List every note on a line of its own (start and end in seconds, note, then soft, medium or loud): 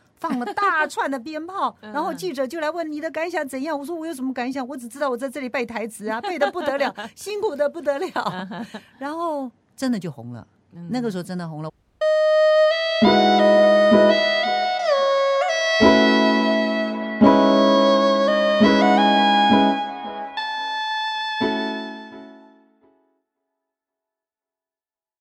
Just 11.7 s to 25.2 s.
12.01 12.72 D#5 medium
12.71 13.06 E5 medium
13.02 13.87 G#3 medium
13.02 13.88 D#4 medium
13.02 13.89 E4 medium
13.02 13.41 F#5 medium
13.06 13.89 F#4 medium
13.06 13.90 B4 medium
13.39 14.11 D#5 medium
13.91 14.08 G#3 medium
13.91 14.08 D#4 medium
13.91 14.08 E4 medium
13.91 14.09 F#4 medium
13.91 14.09 B4 medium
14.10 14.45 E5 medium
14.44 14.78 F#5 medium
14.79 15.44 C#5 medium
15.42 15.51 F#5 medium
15.49 16.97 E5 loud
15.80 17.18 A3 medium
15.80 17.18 C#4 medium
15.80 17.19 E4 medium
15.84 17.20 F#4 medium
15.84 17.20 B4 loud
17.21 18.58 G#3 medium
17.21 18.58 C#4 medium
17.21 18.59 D#4 medium
17.21 18.29 C#5 medium
17.25 18.60 E4 medium
17.25 18.60 B4 loud
18.28 18.65 D#5 medium
18.60 19.46 G#3 medium
18.60 19.46 C#4 medium
18.60 19.47 D#4 medium
18.60 19.48 E4 medium
18.60 18.83 E5 medium
18.66 19.48 B4 medium
18.82 18.99 F#5 loud
18.98 20.02 G#5 loud
19.50 19.66 G#3 medium
19.50 19.66 C#4 medium
19.50 19.67 D#4 medium
19.50 19.67 E4 medium
19.50 19.68 B4 medium
20.37 22.77 A5 loud
21.40 22.08 A3 medium
21.40 22.08 C#4 medium
21.40 22.08 E4 medium
21.40 22.09 F#4 medium
21.40 22.09 A4 loud
22.11 22.77 A3 medium
22.11 22.77 C#4 medium
22.11 22.78 E4 medium
22.11 22.78 F#4 medium
22.11 22.78 A4 medium
22.81 23.14 C#4 medium
22.81 23.15 E4 medium
22.81 23.15 F#4 medium
22.81 23.14 G#4 medium
22.81 23.16 A4 medium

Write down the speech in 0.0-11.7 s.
放了大串的鞭炮， 嗯然后记者就来问你的感想怎样？我说我有什么感想？我只知道我在这里背台词啊， 背的不得了， 辛苦的不得了。然后真的就红了，嗯那个时候真的红了。